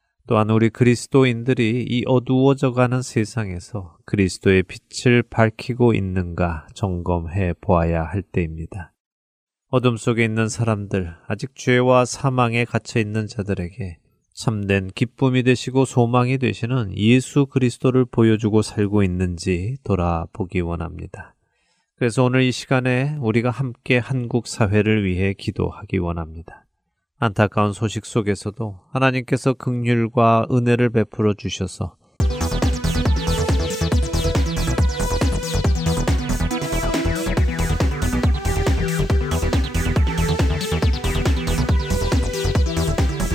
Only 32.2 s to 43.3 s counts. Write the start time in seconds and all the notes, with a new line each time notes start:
Already playing: B4
32.30 D3 B3
32.41 E2 F#3 B3, open hi-hat
32.51 E1 E3 B3, closed hi-hat
32.62 B3 G4, kick, snare, closed hi-hat
32.73 D3 B3, closed hi-hat
32.84 E1 E3 B3, open hi-hat
32.95 E1 D3 B3
33.05 E3 A4, kick, closed hi-hat
33.16 E3, snare
33.27 E1 E3, open hi-hat
33.38 E2 D3, closed hi-hat
33.49 E3, kick, snare, closed hi-hat
33.59 E2 D3
33.70 F#3, open hi-hat
33.81 E2 E3, closed hi-hat
33.92 B3 B4, kick, closed hi-hat
34.02 D3 E4
34.13 E1 E3 E4, open hi-hat
34.24 E1 D3 E4, closed hi-hat
34.35 E3 B4, kick, snare, closed hi-hat
34.46 E3 E4, closed hi-hat
34.56 E1 E3 E4, open hi-hat
34.67 B1 D3 E4, closed hi-hat
34.78 E3 B4, kick, closed hi-hat
34.89 D3
35.00 E1 F#3, open hi-hat
35.10 E1 E3, closed hi-hat
35.21 B3, kick, snare, closed hi-hat
35.32 F#1 D3
35.43 E3, open hi-hat
35.54 F#1 D3, closed hi-hat
35.64 E3 G4, kick, closed hi-hat
35.75 E3 B3, closed hi-hat
35.86 E2 E3 B3, open hi-hat
35.97 E1 D3 B3, closed hi-hat
36.07 E3 F#4, kick, snare, closed hi-hat
36.18 D3 B3, closed hi-hat
36.29 E1 F#3 B3, open hi-hat
36.40 E1 E3 B3, closed hi-hat
36.51 B3 E4, closed hi-hat, swell
36.61 D3, snare, open hi-hat
36.72 E1 E4, open hi-hat
36.83 E1 E3, closed hi-hat
36.94 E3, snare, closed hi-hat
37.05 E1 E3, closed hi-hat
37.15 G3, open hi-hat
37.26 E1 F#3, closed hi-hat
37.37 E3 F#4 G4, kick, closed hi-hat, ride
37.48 E3 B3
37.59 E1 E3 B3, open hi-hat, ride
37.69 E1 D3 B3, closed hi-hat
37.80 E3 F#4, kick, snare, closed hi-hat, ride
37.91 D3 B3, closed hi-hat
38.02 E1 F#3 B3, open hi-hat, ride
38.13 B1 E3 B3
38.23 B3 G4, kick, closed hi-hat, ride
38.34 D3
38.45 E1 E3, open hi-hat, ride
38.56 E1 D3, closed hi-hat
38.67 E3, kick, snare, closed hi-hat, ride
38.77 F#1 E3
38.88 E3, open hi-hat, ride
38.99 F#1 D3, closed hi-hat
39.10 E3 G4, kick, closed hi-hat, ride
39.20 D3 B3
39.31 E2 F#3 B3, open hi-hat, ride
39.42 E1 E3 B3, closed hi-hat
39.53 B3 G4, kick, snare, closed hi-hat, ride
39.64 D3 B3, closed hi-hat
39.74 E1 E3 B3, open hi-hat, ride
39.85 E1 D3 B3, closed hi-hat
39.96 E3 A4, kick, closed hi-hat, ride
40.07 E3, snare
40.18 E1 E3, open hi-hat, ride
40.28 E2 D3
40.39 E3, kick, snare, closed hi-hat, ride
40.50 E2 D3
40.61 F#3, open hi-hat, ride
40.72 E2 E3, closed hi-hat
40.82 B3 A4, kick, closed hi-hat, ride
40.93 D3 B3
41.04 E1 E3 B3, open hi-hat, ride
41.15 E1 D3 B3, closed hi-hat
41.25 E3 A4, kick, snare, closed hi-hat, ride
41.36 E3 B3, closed hi-hat
41.47 E1 E3 B3, open hi-hat, ride
41.58 B1 D3 B3, closed hi-hat
41.69 E3 B4, kick, closed hi-hat, ride
41.79 D3
41.90 E1 F#3, open hi-hat, ride
42.01 E1 E3, closed hi-hat
42.12 B3, kick, snare, closed hi-hat, ride
42.23 F#1 D3
42.33 E3, open hi-hat, ride
42.44 F#1 D3, closed hi-hat
42.55 E3 B4, kick, closed hi-hat, ride
42.66 E3 E4
42.77 E2 E3 E4, open hi-hat, ride
42.87 E1 D3 E4, closed hi-hat
42.98 E3 G4, kick, snare, closed hi-hat, ride
43.09 D3 E4, closed hi-hat
43.20 E1 F#3 E4, open hi-hat, ride
43.31 E1 E3 E4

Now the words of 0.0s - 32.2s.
또한 우리 그리스도인들이 이 어두워져 가는 세상에서 그리스도의 빛을 밝히고 있는가 점검해 보아야 할 때입니다. 어둠 속에 있는 사람들, 아직 죄와 사망에 갇혀 있는 자들에게 참된 기쁨이 되시고 소망이 되시는 예수 그리스도를 보여주고 살고 있는지 돌아보기 원합니다. 그래서 오늘 이 시간에 우리가 함께 한국 사회를 위해 기도하기 원합니다. 안타까운 소식 속에서도 하나님께서 극률과 은혜를 베풀어 주셔서